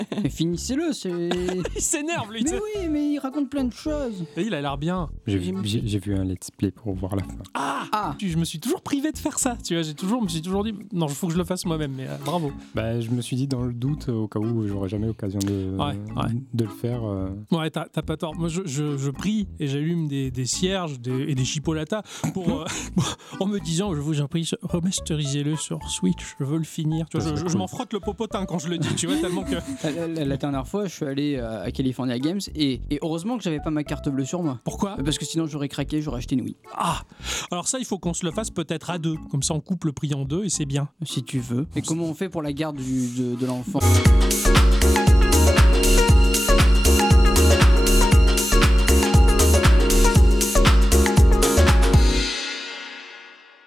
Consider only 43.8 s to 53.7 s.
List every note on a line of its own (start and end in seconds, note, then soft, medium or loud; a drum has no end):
43.80 43.97 F#2 medium
43.80 43.97 B3 medium
43.80 43.97 C#4 medium
43.80 43.97 D#4 medium
43.80 43.97 F#4 medium
43.80 43.97 A#4 medium
43.80 44.07 C#6 medium
43.80 open hi-hat loud
43.80 ride medium
43.80 shaker medium
43.94 snare soft
43.94 closed hi-hat medium
43.94 shaker soft
44.05 44.14 D#2 loud
44.05 44.30 G#3 medium
44.05 44.30 C#4 medium
44.05 44.31 F4 medium
44.05 44.31 F#4 medium
44.05 44.10 G#4 medium
44.05 44.31 A#4 medium
44.05 52.20 F6 medium
44.05 finger snap medium
44.05 kick loud
44.05 closed hi-hat medium
44.05 ride medium
44.05 shaker medium
44.05 shaker soft
44.20 snare medium
44.20 shaker soft
44.31 open hi-hat loud
44.31 ride medium
44.31 shaker medium
44.45 44.52 D#1 medium
44.45 44.70 G#3 medium
44.45 44.70 C#4 medium
44.45 44.70 F4 medium
44.45 44.70 F#4 medium
44.45 44.70 A#4 medium
44.45 44.48 C#5 medium
44.45 closed hi-hat soft
44.45 closed hi-hat medium
44.45 shaker soft
44.56 kick loud
44.56 snare loud
44.56 clap loud
44.56 closed hi-hat medium
44.56 ride medium
44.56 shaker medium
44.56 shaker soft
44.71 snare medium
44.71 shaker soft
44.81 44.91 C#2 medium
44.81 44.98 G#3 loud
44.81 44.99 C#4 loud
44.81 44.99 F4 medium
44.81 44.99 F#4 medium
44.81 44.99 A#4 loud
44.81 finger snap medium
44.81 open hi-hat loud
44.81 ride medium
44.81 shaker medium
44.96 45.01 G#5 medium
44.96 finger snap medium
44.96 snare soft
44.96 closed hi-hat medium
44.96 shaker soft
45.07 45.16 D#2 medium
45.07 45.30 G#3 medium
45.07 45.30 C#4 medium
45.07 45.30 F4 medium
45.07 45.30 F#4 medium
45.07 45.14 G#4 medium
45.07 45.30 A#4 loud
45.07 kick loud
45.07 closed hi-hat medium
45.07 ride medium
45.07 shaker medium
45.07 shaker soft
45.21 45.28 D#1 loud
45.21 45.29 G#4 loud
45.21 shaker soft
45.32 45.50 D#2 medium
45.32 45.43 G#3 loud
45.32 45.43 C#4 medium
45.32 45.39 D#4 medium
45.32 45.43 F4 medium
45.32 45.43 F#4 medium
45.32 45.44 A#4 loud
45.32 open hi-hat loud
45.32 ride medium
45.32 shaker medium
45.46 45.69 G#3 loud
45.46 45.69 C#4 medium
45.46 45.69 F4 medium
45.46 45.69 F#4 medium
45.46 45.69 C#5 loud
45.46 closed hi-hat medium
45.46 shaker soft
45.57 45.67 A#1 medium
45.57 45.68 D#4 medium
45.57 kick loud
45.57 snare loud
45.57 clap loud
45.57 closed hi-hat medium
45.57 ride medium
45.57 shaker loud
45.57 shaker soft
45.72 46.06 G#3 medium
45.72 46.06 C#4 medium
45.72 46.06 F4 medium
45.72 46.06 F#4 medium
45.72 46.06 A#4 loud
45.72 snare soft
45.72 shaker soft
45.83 46.01 D#1 medium
45.83 open hi-hat medium
45.83 ride medium
45.83 shaker medium
45.98 46.01 A#4 loud
45.98 closed hi-hat medium
45.98 shaker soft
46.08 46.18 D#2 loud
46.08 46.34 G#3 medium
46.08 46.34 C#4 medium
46.08 46.34 F4 medium
46.08 46.34 F#4 medium
46.08 46.13 G#4 medium
46.08 46.34 A#4 medium
46.08 kick loud
46.08 closed hi-hat medium
46.08 ride medium
46.08 shaker medium
46.08 shaker soft
46.24 shaker soft
46.34 open hi-hat loud
46.34 ride medium
46.34 shaker medium
46.48 46.55 D#1 medium
46.48 46.73 G#3 medium
46.48 46.74 C#4 medium
46.48 46.74 F4 medium
46.48 46.74 F#4 medium
46.48 46.74 A#4 medium
46.48 46.52 C#5 medium
46.48 closed hi-hat medium
46.48 shaker soft
46.59 kick loud
46.59 snare loud
46.59 clap loud
46.59 closed hi-hat medium
46.59 ride medium
46.59 shaker medium
46.59 shaker soft
46.74 snare soft
46.74 shaker soft
46.84 46.94 C#2 medium
46.84 47.02 G#3 loud
46.84 47.02 C#4 medium
46.84 47.02 F4 medium
46.84 47.02 F#4 medium
46.84 47.02 A#4 loud
46.84 open hi-hat loud
46.84 ride medium
46.84 shaker medium
46.86 shaker medium
46.99 47.05 G#5 medium
46.99 finger snap medium
46.99 closed hi-hat medium
46.99 shaker soft
47.10 47.19 D#2 medium
47.10 47.34 G#3 medium
47.10 47.34 C#4 medium
47.10 47.34 F4 medium
47.10 47.34 F#4 medium
47.10 47.17 G#4 medium
47.10 47.34 A#4 medium
47.10 kick loud
47.10 closed hi-hat medium
47.10 ride medium
47.10 shaker medium
47.10 shaker soft
47.25 47.32 D#1 loud
47.25 47.33 G#4 loud
47.25 shaker soft
47.35 47.53 D#2 medium
47.35 47.47 G#3 loud
47.35 47.47 C#4 medium
47.35 47.43 D#4 medium
47.35 47.47 F4 medium
47.35 47.47 F#4 medium
47.35 47.47 A#4 loud
47.35 snare soft
47.35 open hi-hat loud
47.35 ride medium
47.35 shaker medium
47.50 47.72 G#3 loud
47.50 47.72 C#4 medium
47.50 47.72 F4 medium
47.50 47.72 F#4 medium
47.50 47.72 C#5 loud
47.50 snare medium
47.50 closed hi-hat medium
47.50 shaker soft
47.61 47.70 A#1 medium
47.61 47.72 D#4 medium
47.61 kick loud
47.61 snare loud
47.61 clap loud
47.61 closed hi-hat medium
47.61 ride medium
47.61 shaker medium
47.61 shaker soft
47.75 48.09 G#3 loud
47.75 48.09 C#4 medium
47.75 48.09 F4 medium
47.75 48.10 F#4 medium
47.75 48.10 A#4 loud
47.75 shaker soft
47.87 48.04 D#1 medium
47.87 open hi-hat medium
47.87 ride medium
47.87 shaker medium
48.01 48.04 A#4 loud
48.01 snare soft
48.01 closed hi-hat medium
48.01 shaker soft
48.12 48.21 D#2 loud
48.12 48.37 G#3 medium
48.12 48.37 C#4 medium
48.12 48.37 F4 medium
48.12 48.37 F#4 medium
48.12 48.16 G#4 medium
48.12 48.38 A#4 medium
48.12 finger snap medium
48.12 kick loud
48.12 closed hi-hat medium
48.12 ride medium
48.12 shaker medium
48.12 shaker soft
48.27 snare medium
48.27 shaker soft
48.38 open hi-hat loud
48.38 ride medium
48.38 shaker medium
48.52 48.59 D#1 medium
48.52 48.77 G#3 medium
48.52 48.77 C#4 medium
48.52 48.77 F4 medium
48.52 48.77 F#4 medium
48.52 48.77 A#4 medium
48.52 48.55 C#5 medium
48.52 closed hi-hat soft
48.52 closed hi-hat medium
48.52 shaker soft
48.62 kick loud
48.62 snare loud
48.62 clap loud
48.62 closed hi-hat medium
48.62 ride medium
48.62 shaker medium
48.62 shaker soft
48.77 snare medium
48.77 shaker soft
48.88 48.97 C#2 medium
48.88 49.05 G#3 loud
48.88 49.05 C#4 medium
48.88 49.05 F4 medium
48.88 49.05 F#4 medium
48.88 49.06 A#4 loud
48.88 finger snap medium
48.88 open hi-hat loud
48.88 ride medium
48.88 shaker medium
48.89 shaker medium
49.03 49.08 G#5 medium
49.03 finger snap medium
49.03 snare soft
49.03 closed hi-hat medium
49.03 shaker soft
49.13 49.23 D#2 medium
49.13 49.37 G#3 medium
49.13 49.37 C#4 medium
49.13 49.37 F4 medium
49.13 49.37 F#4 medium
49.13 49.21 G#4 medium
49.13 49.37 A#4 loud
49.13 kick loud
49.13 closed hi-hat medium
49.13 ride medium
49.13 shaker medium
49.13 shaker soft
49.28 49.35 D#1 loud
49.28 49.36 G#4 loud
49.28 shaker medium
49.28 shaker soft
49.39 49.56 D#2 medium
49.39 49.50 G#3 loud
49.39 49.50 C#4 medium
49.39 49.46 D#4 medium
49.39 49.50 F4 medium
49.39 49.50 F#4 medium
49.39 49.50 A#4 loud
49.39 snare medium
49.39 open hi-hat loud
49.39 ride medium
49.39 shaker medium
49.53 49.75 G#3 loud
49.53 49.75 C#4 medium
49.53 49.76 F4 medium
49.53 49.76 F#4 medium
49.53 49.76 C#5 loud
49.53 closed hi-hat medium
49.53 shaker medium
49.53 shaker soft
49.64 49.74 A#1 medium
49.64 49.75 D#4 medium
49.64 kick loud
49.64 snare loud
49.64 clap loud
49.64 closed hi-hat medium
49.64 ride medium
49.64 shaker medium
49.64 shaker soft
49.79 50.13 G#3 medium
49.79 50.13 C#4 medium
49.79 50.13 F4 medium
49.79 50.13 F#4 medium
49.79 50.13 A#4 loud
49.79 snare medium
49.79 shaker soft
49.90 50.07 D#1 medium
49.90 open hi-hat medium
49.90 ride medium
49.90 shaker medium
50.04 50.08 A#4 loud
50.04 closed hi-hat medium
50.04 shaker soft
50.15 50.25 D#2 loud
50.15 50.41 G#3 medium
50.15 50.41 C#4 medium
50.15 50.41 F4 medium
50.15 50.41 F#4 medium
50.15 50.20 G#4 medium
50.15 50.41 A#4 medium
50.15 kick loud
50.15 closed hi-hat medium
50.15 ride medium
50.15 shaker medium
50.16 shaker soft
50.31 shaker soft
50.41 open hi-hat loud
50.41 ride medium
50.41 shaker medium
50.55 50.62 D#1 medium
50.55 50.80 G#3 medium
50.55 50.80 C#4 medium
50.55 50.80 F4 medium
50.55 50.81 F#4 medium
50.55 50.81 A#4 medium
50.55 50.59 C#5 medium
50.55 closed hi-hat medium
50.55 shaker soft
50.66 kick loud
50.66 snare loud
50.66 clap loud
50.66 closed hi-hat medium
50.66 ride medium
50.66 shaker medium
50.66 shaker soft
50.81 snare soft
50.81 shaker soft
50.91 51.01 C#2 medium
50.91 51.09 G#3 loud
50.91 51.09 C#4 medium
50.91 51.09 F4 medium
50.91 51.09 F#4 medium
50.91 51.09 A#4 loud
50.91 open hi-hat medium
50.91 ride medium
50.91 shaker medium
51.06 51.12 G#5 medium
51.06 finger snap medium
51.06 closed hi-hat medium
51.06 shaker soft
51.17 51.26 D#2 medium
51.17 51.40 G#3 medium
51.17 51.40 C#4 medium
51.17 51.40 F4 medium
51.17 51.41 F#4 medium
51.17 51.24 G#4 medium
51.17 51.41 A#4 loud
51.17 kick loud
51.17 closed hi-hat medium
51.17 ride medium
51.17 shaker medium
51.17 shaker soft
51.31 51.39 D#1 loud
51.31 51.40 G#4 loud
51.31 shaker soft
51.42 51.53 G#3 loud
51.42 51.53 C#4 medium
51.42 51.54 F4 medium
51.42 51.54 F#4 medium
51.42 51.50 G#4 medium
51.42 51.54 A#4 loud
51.42 snare loud
51.42 open hi-hat loud
51.42 ride medium
51.42 shaker medium
51.57 51.64 D#2 medium
51.57 51.79 G#3 loud
51.57 51.79 C#4 medium
51.57 51.79 F4 loud
51.57 51.79 F#4 medium
51.57 51.79 C#5 loud
51.57 snare medium
51.57 closed hi-hat medium
51.57 shaker soft
51.68 51.75 G#5 medium
51.68 kick loud
51.68 snare loud
51.68 clap loud
51.68 closed hi-hat medium
51.68 ride medium
51.68 shaker medium
51.68 shaker soft
51.82 51.93 G#3 loud
51.82 51.91 C#4 medium
51.82 51.94 F4 medium
51.82 51.92 F#4 medium
51.82 51.93 A#4 loud
51.82 snare loud
51.82 clap soft
51.82 shaker medium
51.82 shaker soft
51.92 52.17 G#1 medium
51.92 52.12 B3 medium
51.92 52.13 C#4 medium
51.92 52.13 D#4 medium
51.92 52.13 F#4 medium
51.92 52.17 G#4 medium
51.92 52.14 A#4 medium
51.92 kick loud
51.92 crash medium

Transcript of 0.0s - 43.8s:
mais finissez-le, c'est. Il s'énerve lui. Mais tu sais. oui, mais il raconte plein de choses. Et il a l'air bien. J'ai vu un let's play pour voir la fin. Ah. Ah, Je me suis toujours privé de faire ça. Tu vois, j'ai toujours, me suis toujours dit, non, il faut que je le fasse moi-même. Mais euh, bravo. Bah, je me suis dit dans le doute, au cas où j'aurais jamais l'occasion de, Ouais, ouais. de le faire. euh, Ouais, t'as pas tort. Moi, je, je, je prie et j'allume des, des cierges des- et des chipolatas pour, euh, en me disant, je vous en prie, remasterisez-le sur Switch. Je veux le finir. Tu vois, je m'en frotte le popotin quand je le dis. Tu vois, tellement que. la, la- la dernière fois, je suis allé à California Games et, et heureusement que j'avais pas ma carte bleue sur moi. Pourquoi? Parce que sinon j'aurais craqué, j'aurais acheté une Wii. Ah Alors ça, il faut qu'on se le fasse peut-être à deux. Comme ça, on coupe le prix en deux et c'est bien. Si tu veux. Et comment on fait pour la garde du- de, de l'enfant?